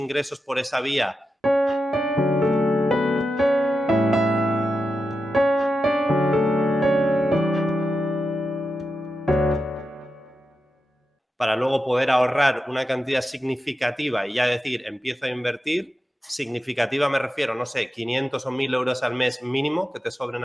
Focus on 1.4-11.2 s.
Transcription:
X:1
M:4/4
L:1/8
Q:1/4=123
K:D
V:1 name="Grand piano"
[Cc]2 [Dd]2 [A,A]2 [B,B]2 | [Cc]2 [Ee] [Ee]4 z | [Cc]2 [Dd]2 [A,A]2 [Cc]2 | d6 z2 |
[DFc] z6 z |]
V:2 name="Grand piano" clef=bass
z3 [D,F,C] z4 | z2 [A,,G,C]6 | z3 [D,F,C] z4 | [E,G,D] z6 z |
D,, z6 z |]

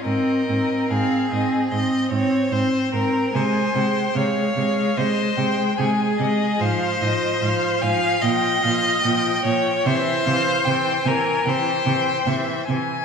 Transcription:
X:1
M:4/4
L:1/8
Q:1/4=74
K:Ab
V:1 name="Violin"
e2 f e c4 | a g f2 e g a e | [K:Cphr] f e f a g f g2 | =e f g a g2 e a |]
V:2 name="Violin"
B2 A2 e d c B | c2 d2 c2 A2 | [K:Cphr] c3 f e3 d | c3 B c3 z |]
V:3 name="Viola" clef=bass
C C C C C C C C | A, A, A, A, A, A, A, A, | [K:Cphr] F, F, F, F, F, F, F, F, | =E, E, E, E, E, E, E, E, |]
V:4 name="Cello" clef=bass
A,, A,, A,, A,, A,, A,, A,, A,, | C, C, C, C, C, C, C, C, | [K:Cphr] A,, A,, A,, A,, B,, B,, B,, B,, | C, C, C, C, C, C, C, C, |]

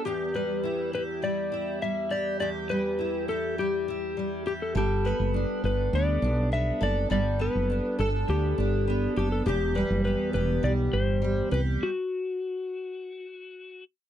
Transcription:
X:1
M:4/4
L:1/16
Q:1/4=102
K:Em
V:1 name="Electric slide guitar"
G2 B4 B2 d4 e2 d2 | d2 B4 A2 G6 G A | G2 B4 B2 d4 e2 d2 | d2 B4 A2 G6 G A |
G2 B2 B2 B2 d2 c4 B2 | F12- F2 z2 |]
V:2 name="Steel-string acoustic guitar"
[E,,G]2 G,2 E2 G2 G,2 E2 G,2 G2 | [E,,G]2 G,2 E2 G2 G,2 E2 G,2 G2 | [G,A]2 B,2 D2 A2 B,2 D2 B,2 A2 | [G,A]2 B,2 D2 A2 B,2 D2 B,2 A2 |
[E,,G]2 G,2 B,2 G2 G,4 G,2 G2 | z16 |]
V:3 name="Fretless electric bass" clef=bass
z16 | z16 | G,,,3 F,,,2 z G,,,2 D,,2 B,,,4 F,,,2 | G,,,3 F,,,2 z G,,,2 D,,2 G,,,4 F,,,2 |
E,,,3 F,,,2 z E,,,2 B,,,2 G,,,4 C,,2 | z16 |]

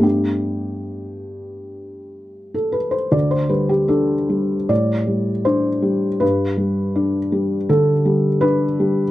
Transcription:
X:1
M:4/4
L:1/16
Q:1/4=78
K:G
V:1 name="Felt piano"
G12- G A B c | d c B G A4 d4 c4 | B8 A4 B4 |]
V:2 name="Felt piano" clef=bass
[G,,A,B,D]16 | D,,2 G,2 D2 G,2 A,,2 G,2 D2 G,2 | G,,2 G,2 D2 G,2 D,2 G,2 D2 G,2 |]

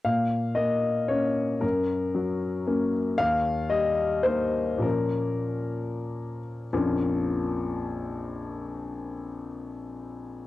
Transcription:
X:1
M:3/4
L:1/8
Q:1/4=100
K:Bbm
V:1 name="Grand piano"
f2 e2 d2 | B4- B z | f2 e2 c2 | B4- B z |
[B,,,F,,F,B,DF]6- | [B,,,F,,F,B,DF]6 |]
V:2 name="Grand piano"
B,,2 B,2 [B,D]2 | G,,2 G,2 [B,D]2 | E,,2 =G,2 [B,E]2 | [B,,F,B,D]6 |
z6 | z6 |]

